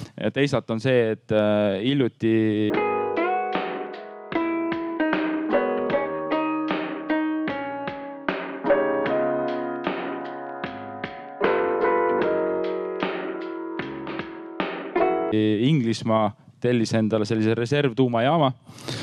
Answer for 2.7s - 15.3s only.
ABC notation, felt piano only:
X:1
M:4/4
L:1/8
Q:"Swing 16ths" 1/4=76
K:D#phr
V:1 name="Felt piano"
[G,FAB]3 z4 [G,FAc] | [D,D=Gc]3 z4 [C,DGc] | [C,B,^Ed]3 z3 [=G,=F=AB] [G,FAB] | [F,EGAd]3 z4 [F,EGAe] |]